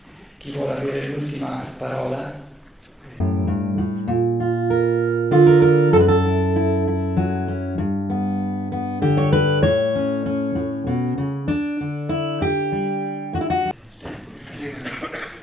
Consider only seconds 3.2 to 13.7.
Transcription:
Already playing: F#2 A2 E4 G4
3.47 G2
3.78 A2
4.08 A#2
4.40 F4
4.70 A#4
5.31 D3 F4
5.47 A#4
5.62 A#4
5.93 F#2 A4
6.00 B4
6.08 A4
6.25 E4
6.56 E4
6.87 E4
7.17 F#3
7.48 C#4
7.78 G2
8.10 B3
8.72 B3
9.02 D3 G4
9.17 C#5
9.33 B4
9.63 A2 C#5
9.95 C#4
10.26 C#4
10.55 A2
10.87 B2
11.18 C#3
11.48 D2 D4
11.81 D3
12.09 E4
12.41 G2 G4
12.72 G3
13.33 G2 F#4
13.41 E4
13.50 F#4
13.65 G3

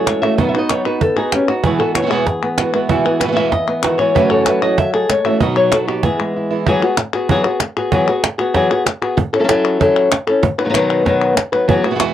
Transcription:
Already playing: E3 A3 C#4 F#4 A4
0.06 G#3 C#5, cajon slap, clap
0.22 E3 A3 C#4 F#4 E5
0.38 B2 F#3 B3 D#4 F#4 D#5, cajon bass
0.49 E5
0.54 B3 D#4 F#4
0.58 D#5
0.69 F#3 B3 D#4 F#4 C#5, cajon slap, clap
0.86 B3 D#4 F#4 B4
1.01 A4, muted nylon-string guitar stroke, cajon bass
1.16 B3 D#4 F#4 G#4
1.32 C#4 G4, cajon slap, clap
1.48 B3 D#4 F#4, cajon slap
1.64 E2 B2 E3 G#3 B3 F#4 G#4, cajon bass
1.79 E3 G#3 B3 F#4 A4
1.94 E3 G#3 B3 F#4 C#5, cajon slap, clap
2.02 B2 E3 G#3 B3 F#4
2.07 B2 E3 G#3 B3 F#4 G#4
2.11 E2 B2 E3 G#3 B3 F#4
2.27 muted nylon-string guitar stroke, cajon bass, cajon slap
2.43 B3
2.58 E3 G#3 B3 F#4 B4, cajon slap, clap
2.74 E3 G#3 B3 F#4
2.89 E2 B2 E3 G#3 B3 F#4 E5, cajon bass
3.04 E3 G#3 B3 F#4 G#4
3.20 B2 E3 G#3 B3 F#4 B4, cajon slap, clap
3.24 B2 E3 G#3 F#4
3.28 B2 E3 G#3 B3 F#4
3.33 E2 B2 B3 F#4 E5
3.37 E3 G#3 B3 F#4
3.51 D#5, muted nylon-string guitar stroke, cajon bass, cajon slap
3.68 B3
3.83 D#3 E3 G#3 B3 F#4, cajon slap, clap
3.98 E3 G#3 B3 F#4 C#5, cajon slap
4.15 F#2 C#3 E3 F#3 A3 C#4 F#4 B4, cajon bass
4.31 A4 C#5
4.46 E3 A3 C#4 F#4 B4, cajon slap, clap
4.62 E3 A3 C#4 F#4 D#5, cajon slap
4.78 E5, muted nylon-string guitar stroke, cajon bass
4.93 G#4 A4
5.09 G#3 C#5, cajon slap, clap
5.24 E3 A3 C#4 F#4 E5, cajon slap
5.40 B2 F#3 B3 D#4 F#4 D#5, cajon bass
5.56 F#3 C#5
5.72 F#3 B3 D#4 F#4 A4, cajon slap, clap
5.87 B3 D#4 F#4 G4, cajon slap
6.03 E3 G#3 B3 E4 G#4, muted nylon-string guitar stroke, cajon bass
6.20 G#3
6.36 E4
6.50 E3 G#3 B3 E4
6.67 E3 F#3 B3 F#4 G#4, cajon bass
6.83 B3 F#4 G#4
6.97 muted nylon-string guitar stroke, cajon slap, clap
7.13 B3 F#4 G#4, cajon slap
7.29 E3 F#3 B3 F#4 G#4, cajon bass
7.44 B3 F#4 G#4
7.60 muted nylon-string guitar stroke, cajon slap, clap
7.77 B3 F#4 G#4
7.92 E3 F#3 B3 F#4 G#4, cajon bass
8.08 B3 F#4 G#4
8.24 muted nylon-string guitar stroke, cajon slap, clap
8.38 B3 F#4 G#4
8.54 E3 F#3 B3 F#4 G#4, cajon bass, cajon slap
8.70 B3 F#4 G#4
8.86 muted nylon-string guitar stroke, cajon slap, clap
9.02 B3 F#4 G#4
9.17 muted nylon-string guitar stroke, cajon bass
9.33 C#4 E4 A4
9.39 F#3 C#4 E4 A4
9.44 F#3 C#4 E4 A4
9.48 F#3 C#4 E4 A4, cajon slap, clap
9.80 F#3 C#4 E4 A4, cajon bass
10.11 muted nylon-string guitar stroke, cajon slap, clap
10.27 C#4 E4 A4
10.43 muted nylon-string guitar stroke, cajon bass
10.58 F#3 B3 D#4 B4
10.64 D#3 F#3 B3 D#4 B4
10.69 D#3 F#3 B3 D#4 B4
10.74 B2 D#3 F#3 B3 D#4 B4, cajon slap, clap
11.05 B2 D#3 F#3 B3 D#4 B4, cajon bass, cajon slap
11.36 muted nylon-string guitar stroke, cajon slap, clap
11.52 F#3 B3 D#4 B4, cajon slap
11.68 E3 F#3 B3 F#4 G#4, muted nylon-string guitar stroke, cajon bass
11.83 E3 G#3 B3 F#4 G#4
11.91 B2 E3 G#3 B3 F#4
11.95 B2 E3 G#3 B3 F#4, muted nylon-string guitar stroke
12.00 E2 B2 E3 G#3 B3 F#4, cajon slap, clap

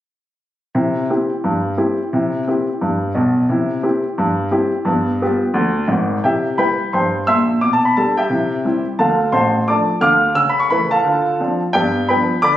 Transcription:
0.75 C3 E4
1.10 C4 E4 G4
1.44 G2
1.78 C4 E4 G4
2.13 C3 E4
2.47 C4 E4 G4
2.81 G2
3.15 B1 B2
3.49 C3 E4
3.83 C4 E4 G4
4.18 G2
4.51 C4 E4 G4
4.85 G2 B3
5.22 B3 F4 G4
5.54 D2
5.88 G#1 G#2
6.24 C3 E4 G4 E5 G5
6.58 G3 E4 G4 B4 G5 B5
6.93 G2 C5 G5 C6
7.27 A#1 A#2 E5 C6 E6
7.61 B2 D6
7.73 A5
7.85 B5
7.97 G3 D4 G4 A4 A5
8.17 G4 E5 G5
8.30 C3 E4
8.65 G3 C4 E4
8.99 D2 D3 A4 F5 A5
9.32 A1 A2 C5 A5 C6
9.68 F3 A3 D4 D5 A5 D6
10.01 D2 D3 F5 D6 F6
10.35 C#3 E6
10.49 B5
10.60 C#6
10.70 E3 A3 E4 B4 B5
10.91 A4 F5 A5
11.04 D3 F4
11.40 F3 C4 D4
11.73 G2 B3 G4 D5 G5
12.09 F3 B3 D4 B4 G5 B5
12.42 D3 D5 B5 D6

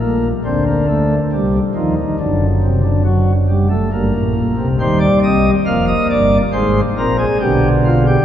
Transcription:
Already playing: A#1 A#2
0.00 A#3
0.45 D2 D3 C4
0.67 A#3
0.88 A3
1.32 C2 C3 G3
1.75 D#2 D#3 F3
1.97 D#3
2.20 F#1 F#2 D3
2.63 C3
2.83 D3
3.05 F#3
3.49 G3
3.70 A3
3.92 G1 G2 A#3
4.14 A1 A2
4.35 A#1 A#2
4.57 C2 C3
4.80 D#2 D#3 G3 C5
5.00 D5
5.23 C2 C3 D#5
5.66 F1 F2 A#3 F5
5.88 D#5
6.10 G1 G2 D5
6.53 G#1 G#2 G#3 C5
6.98 A#1 A#2 C4 A#4
7.19 G#4
7.40 B1 B2 D3 G4
7.85 F4
8.07 G4

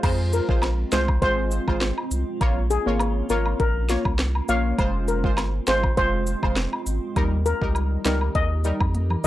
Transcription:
0.03 F2 G#3 C4 F4 C5, kick, closed hi-hat, crash, high woodblock
0.33 A#4, closed hi-hat, cabasa
0.49 A#1 G#3 F4 C5, kick
0.62 cross-stick, snare, closed hi-hat, high woodblock
0.92 C2 G#3 F4 C5, cross-stick, snare, closed hi-hat, cabasa
1.08 kick, high woodblock
1.22 G#1 G#3 F4 C5, kick, closed hi-hat
1.51 closed hi-hat, cabasa
1.68 G#1 G#3 F4 C5, kick, high woodblock
1.81 cross-stick, snare, closed hi-hat
1.98 high woodblock
2.11 C2, closed hi-hat, cabasa
2.41 A#1 A#3 C#4 F4 C#5, kick, closed hi-hat, high woodblock
2.70 G#4, closed hi-hat, cabasa
2.86 G#1 A#3 F4 C#5
3.00 cross-stick, closed hi-hat, high woodblock
3.29 G#1 A#3 F4 A#4 C#5, closed hi-hat, cabasa
3.46 high woodblock
3.60 A#1 A#4, kick, closed hi-hat
3.89 A#3 F4 C#5, snare, closed hi-hat, cabasa
4.05 C2, kick, high woodblock
4.19 cross-stick, snare, closed hi-hat
4.35 high woodblock
4.48 A#1 A#3 F4 C#5 F5, closed hi-hat, cabasa
4.78 F1 G#3 C4 F4 C5, kick, closed hi-hat, high woodblock
5.08 A#4, closed hi-hat, cabasa
5.24 G1 G#3 F4 C5, kick
5.37 cross-stick, snare, closed hi-hat, high woodblock
5.67 G#1 G#3 F4 C5, cross-stick, snare, closed hi-hat, cabasa
5.83 kick, high woodblock
5.97 F1 G#3 F4 C5, kick, closed hi-hat
6.27 closed hi-hat, cabasa
6.43 F1 G#3 F4 C5, kick, high woodblock
6.56 cross-stick, snare, closed hi-hat
6.73 high woodblock
6.86 G#1, closed hi-hat, cabasa
7.16 D#2 D#3 G3 D#4 G4 A#4, kick, closed hi-hat, high woodblock
7.46 A#4, closed hi-hat, cabasa
7.61 C#2 G3 D#4 A#4, kick
7.75 closed hi-hat, high woodblock
8.05 C#2 G3 D#4 A#4, cross-stick, snare, closed hi-hat, cabasa
8.21 high woodblock
8.35 D#2 D#5, kick, closed hi-hat
8.64 G3 D#4 A#4, closed hi-hat, cabasa
8.80 F2, kick, high woodblock
8.94 closed hi-hat, high tom
9.10 mid tom, high woodblock

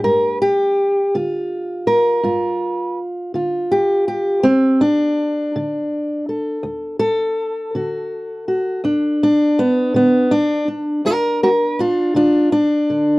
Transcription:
0.04 G2 A#4
0.42 G4
1.15 D3 F4
1.87 A#4
2.23 G2 F4
3.34 D3 F4
3.72 G4
4.08 G4
4.43 D2 C4
4.81 D4
5.56 D3
6.29 A4
6.63 D2
6.99 A4
7.75 D3 F#4
8.48 F#4
8.84 D2 D4
9.23 D4
9.59 B3
9.94 D3 B3
10.31 D4
10.68 D4
11.05 D2 F#4 A#4
11.43 F#4 A#4
11.79 D4 F4
12.14 D3 D4 F4
12.52 D4
12.90 D3

